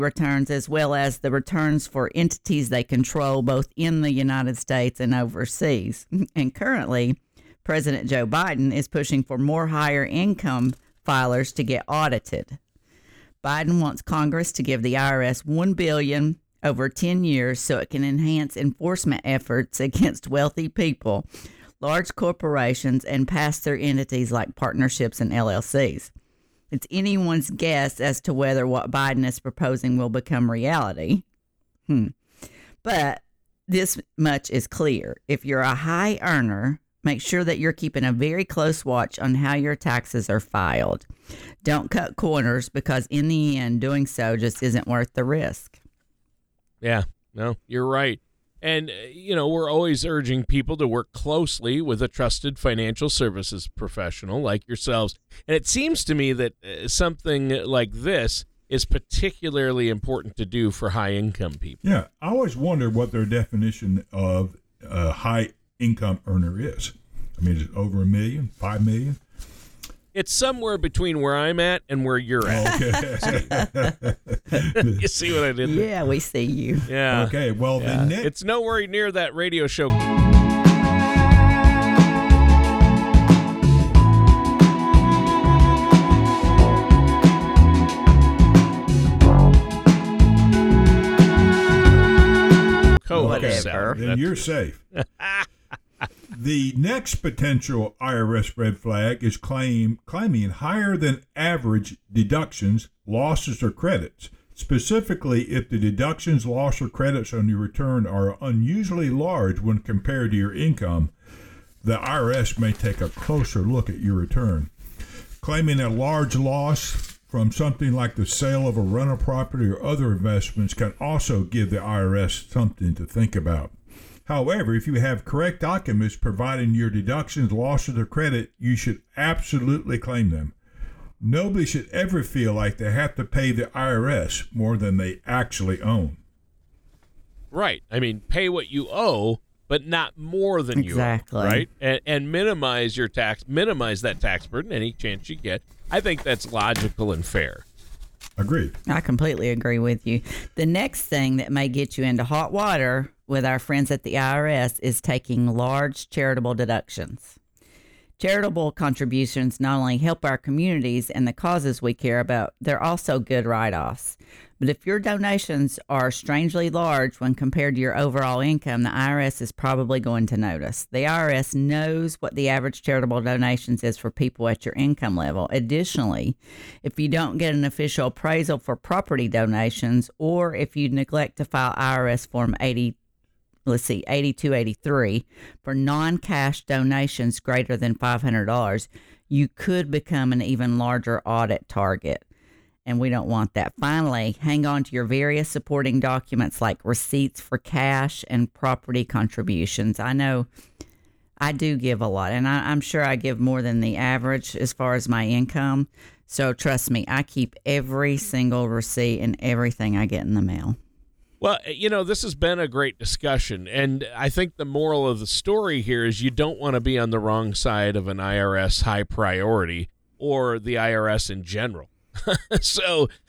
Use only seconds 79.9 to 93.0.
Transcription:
Already playing: string section A3 E4 G#4
79.99 baritone saxophone C#4, muted upright bass stroke, closed hi-hat
80.17 upright bass B1, closed hi-hat
80.33 kick, snare, closed hi-hat
80.50 closed hi-hat
80.65 snare, clap
80.83 upright bass F#2, snare, closed hi-hat
80.99 open hi-hat
81.16 upright bass F1, snare, closed hi-hat
81.32 upright bass F#1, string section A4, kick, closed hi-hat
81.50 closed hi-hat
81.64 upright bass A1, kick, closed hi-hat
81.82 closed hi-hat
81.96 snare, clap
82.14 muted upright bass stroke, closed hi-hat
82.30 upright bass C#2, kick, closed hi-hat
82.48 snare, closed hi-hat
82.64 closed hi-hat
82.81 upright bass B1, kick, snare, closed hi-hat
82.97 closed hi-hat
83.14 upright bass A1, kick, snare, closed hi-hat
83.29 snare, clap
83.47 closed hi-hat
83.62 upright bass C#2, open hi-hat
83.79 upright bass G#1, closed hi-hat
83.95 upright bass A1, string section B3 C#4 F#4, baritone saxophone E4, kick, closed hi-hat
84.13 closed hi-hat
84.27 kick, closed hi-hat
84.45 muted upright bass stroke, closed hi-hat
84.60 snare, clap
84.79 closed hi-hat
84.94 upright bass B1, kick, closed hi-hat
85.11 snare, closed hi-hat
85.27 muted upright bass stroke, closed hi-hat
85.44 upright bass C#2, closed hi-hat
85.60 kick, snare, closed hi-hat
85.77 closed hi-hat
85.92 snare, clap
86.10 upright bass A2, snare, closed hi-hat
86.25 open hi-hat
86.43 upright bass G#1, snare, closed hi-hat
86.58 upright bass A1, kick, closed hi-hat
86.76 closed hi-hat
86.91 upright bass C#2, kick, closed hi-hat
87.07 closed hi-hat
87.23 snare, clap
87.41 muted upright bass stroke, closed hi-hat
87.56 upright bass E2, kick, closed hi-hat
87.74 snare, closed hi-hat
87.89 closed hi-hat
88.07 upright bass C#2, kick, snare, closed hi-hat
88.21 closed hi-hat
88.39 upright bass A1, kick, snare, closed hi-hat
88.55 snare, clap
88.73 closed hi-hat
88.88 upright bass C#2, open hi-hat
89.05 upright bass F1, closed hi-hat
89.21 upright bass F#1, string section A3 E4 G#4, kick, closed hi-hat
89.39 closed hi-hat
89.54 kick, closed hi-hat
89.71 muted upright bass stroke, closed hi-hat
89.86 snare, clap
90.05 closed hi-hat
90.19 upright bass A1, kick, closed hi-hat
90.37 snare, closed hi-hat
90.52 baritone saxophone F#4, muted upright bass stroke, closed hi-hat
90.70 upright bass B1, closed hi-hat
90.86 kick, snare, closed hi-hat
91.03 closed hi-hat
91.19 snare, clap
91.36 upright bass F#2, snare, closed hi-hat
91.52 open hi-hat
91.69 upright bass F1, snare, closed hi-hat
91.85 upright bass F#1, kick, closed hi-hat
92.03 closed hi-hat
92.18 upright bass A1, kick, closed hi-hat
92.35 closed hi-hat
92.51 snare, clap
92.68 muted upright bass stroke, closed hi-hat
92.83 upright bass C#2, kick, closed hi-hat

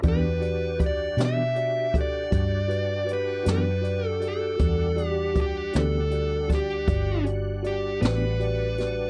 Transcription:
0.02 fingered electric bass E2, clean electric guitar E3 B3 D4 G4, tonewheel organ D4 F#4 G4, tine electric piano F#4 G4 D5, kick, closed hi-hat
0.08 lead electric guitar B4
0.40 tine electric piano F#4 G4 D5, closed hi-hat
0.78 tine electric piano F#4 G4 D5, kick, closed hi-hat
0.86 lead electric guitar D5
1.17 fingered electric bass B2, clean electric guitar E3 B3 D4 G4, tine electric piano F#4 G4 D5, snare, closed hi-hat
1.25 lead electric guitar E5
1.56 tine electric piano F#4 G4 D5, closed hi-hat
1.94 tine electric piano F#4 G4 A4, kick, closed hi-hat
2.01 lead electric guitar D5
2.31 fingered electric bass G2, tine electric piano F#4 G4 D5, kick, closed hi-hat
2.68 tine electric piano F#4 G4 B4, closed hi-hat
3.05 tine electric piano F#4 G4 B4, closed hi-hat
3.13 lead electric guitar B4
3.43 fingered electric bass F#2, clean electric guitar E3 B3 D4 G4, tine electric piano F#4 G4 D5, closed hi-hat
3.48 lead electric guitar B4, snare
3.82 tine electric piano F#4 G4 D5, closed hi-hat
4.07 lead electric guitar A4
4.20 tine electric piano F#4 G4 D5, closed hi-hat
4.28 lead electric guitar A4
4.57 fingered electric bass E2, tonewheel organ G3 D4, tine electric piano F#4 G4 A4, kick, closed hi-hat
4.61 tonewheel organ F#5
4.96 tine electric piano F#4 G4 D5, closed hi-hat
5.07 lead electric guitar G4
5.34 tine electric piano F#4 G4 D5, kick, closed hi-hat
5.41 lead electric guitar G4
5.73 fingered electric bass D2, clean electric guitar E3 B3 D4 G4, tine electric piano F#4 G4 D5, snare, closed hi-hat
5.79 lead electric guitar A4
6.11 tine electric piano F#4 G4 D5, closed hi-hat
6.48 tine electric piano F#4 G4 D5, kick, snare, closed hi-hat
6.55 lead electric guitar G4
6.88 fingered electric bass G1, tine electric piano F#4 G4 D5, kick, closed hi-hat
7.24 tine electric piano F#4 G4 D5, closed hi-hat
7.63 tine electric piano F#4 G4 D5, lead electric guitar G4, closed hi-hat
8.00 fingered electric bass A1, clean electric guitar E3 B3 D4 G4, tine electric piano F#4 G4 D5, lead electric guitar B4, closed hi-hat
8.05 snare
8.39 tine electric piano F#4 G4 D5, closed hi-hat
8.78 tine electric piano F#4 G4 D5, snare, closed hi-hat

